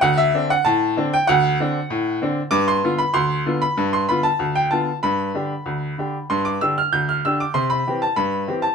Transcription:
X:1
M:2/4
L:1/16
Q:1/4=96
K:Gmix
V:1 name="Upright piano"
^f e2 f a3 g | ^f8 | d' c'2 b c'3 b- | b c' b a2 g a2 |
b8 | c' d' e' f' g' f' e' d' | c' b2 a b3 a |]
V:2 name="Upright piano" clef=bass
D,,2 [D,CD]2 A,,2 [D,CD]2 | D,,2 [D,CD]2 A,,2 [D,CD]2 | G,,2 [D,B,F]2 D,,2 [D,B,F]2 | G,,2 [D,B,F]2 D,,2 [D,B,F]2 |
G,,2 [D,DG]2 D,,2 [D,DG]2 | G,,2 [D,DG]2 D,,2 [D,DG]2 | C,2 [E,CG]2 G,,2 [E,CG]2 |]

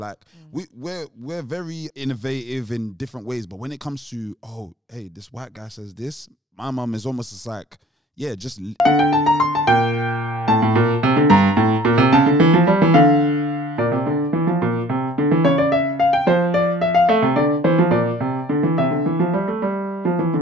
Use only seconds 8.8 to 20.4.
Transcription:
X:1
M:6/8
L:1/16
Q:3/8=73
K:Dphr
V:1 name="Grand piano"
^f g a b c' a g6 | a6 b6 | a6 f6 | d12 |
^c d =e2 f g =c2 d2 e f | [K:Cmix] e2 d2 c2 d6 | e8- e2 z2 |]
V:2 name="Grand piano" clef=bass
D,6 B,,6 | A,, A,, B,,2 C, D, G,,2 A,,2 B,, C, | ^C, D, =E, F, G, E, D,6 | B,, C, D,2 =E, F, B,,2 C,2 D, E, |
^C,6 F,6 | [K:Cmix] A, C, D,2 E, F, B,,2 C,2 D, E, | C, D, E, F, G, A, G,3 F, E, D, |]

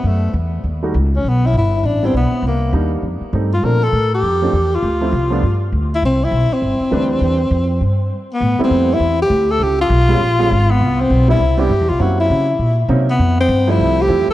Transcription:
X:1
M:4/4
L:1/8
Q:"Swing" 1/4=201
K:C
V:1 name="Tenor saxophone"
A,2 z4 z ^C | B, E E2 D C B,2 | _B,2 z4 z F | _B A2 G4 F- |
F4- F z2 E | C E2 C4- C- | C6 z B,- | B, C2 E2 G2 A |
G F6 _C- | _C =C2 E2 G2 F | ^F E4 z2 B,- | B, C2 E2 G2 A |]
V:2 name="Upright piano"
z4 z [G,A,^D^F] z2 | z4 z [G,B,DE] z2 | z2 [G,_B,D_E]2 z2 [G,A,CE] z | [F,A,CD] z4 [F,A,CD] z2 |
z [F,A,CE] z [F,A,B,D] z4 | z6 [E,G,DB]2- | [E,G,DB] z6 z | z [G,A,B,CE]3 z4 |
z3 [G,_A,_C_DF] z [G,A,CDF] z2 | z3 [G,B,CDE] z [G,B,CDE] z2 | [^F,^A,^B,^CE]3 z3 [F,A,B,C_E] z | z3 [F,G,A,CE]3 [F,G,A,CE] z |]
V:3 name="Upright bass" clef=bass
^F,,2 E,,2 ^D,,2 ^C,,2 | B,,,2 G,,,2 A,,,2 B,,, z | C,,2 _E,,2 F,, z G,,2 | _B,,2 A,,2 F,,2 E,,2 |
D,,2 C,,2 G,,2 D,,2 | C,,2 B,,, z G,,, z D,,2 | E,,2 F,,2 G,,2 z2 | A,, z F,,2 E,,2 D,,2 |
_D,,2 _C,,2 _B,,,2 _A,,,2 | C,,2 B,,,2 C,,2 (3G,, E,, C,, | ^F,,2 ^C,2 ^A,,2 ^B,,2 | F,,2 G,,2 C,,2 E,, z |]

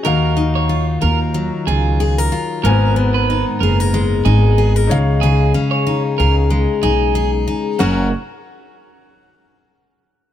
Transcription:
X:1
M:4/4
L:1/16
Q:"Swing 16ths" 1/4=93
K:F#
V:1 name="Clean electric guitar"
A2 z c2 z A z3 G3 z3 | A2 z B2 z A z3 G3 z3 | G2 z c2 z A z3 G3 z3 | F2 z12 z2 |]
V:2 name="Grand piano"
[DFe]16 | [A,B,Ag]12- [A,B,Ag]2 [Dce]2- | [Dce]12- [Dce]2 z2 | [CAf]2 z12 z2 |]
V:3 name="Steel-string acoustic guitar"
[D,A]2 D2 E2 A2 F,2 E2 G A E2 | [G,,A]2 B,2 D2 G A G,2 D2 G A C,2 | [C,G]2 C2 D2 G2 G,2 D2 G2 D2 | [F,CFA]2 z12 z2 |]
V:4 name="Upright bass" clef=bass
D,,6 D,,3 z C,,4 z2 | G,,,4- G,,, z F,,,4 G,,,4 C,,2- | C,,2 z4 C,,3 z B,,,4 z2 | F,,,2 z12 z2 |]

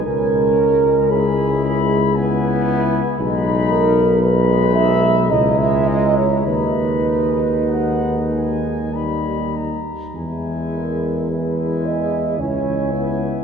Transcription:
X:1
M:3/4
L:1/16
Q:1/4=55
K:G#m
V:1 name="Trumpet section"
g2 a2 b2 b2 g4 | b4 b4 a4 | b4 f2 g2 b2 a2 | g4 g4 g4 |]
V:2 name="French horn section"
A4 G6 z2 | z2 A2 B2 e2 d e d c | B8 z4 | z2 A2 B2 d2 c4 |]
V:3 name="Trombone section"
C4 E4 E4 | D4 D4 E4 | D8 D2 z2 | E4 E4 E4 |]
V:4 name="Trombone" clef=bass
G,8 B,4 | G,4 G,4 G,4 | G,8 =G,2 z2 | G,4 G,4 C2 B,2 |]
V:5 name="Tuba" clef=bass
C,,12 | B,,,8 C,,4 | D,,8- D,,2 z2 | E,,8 C,,4 |]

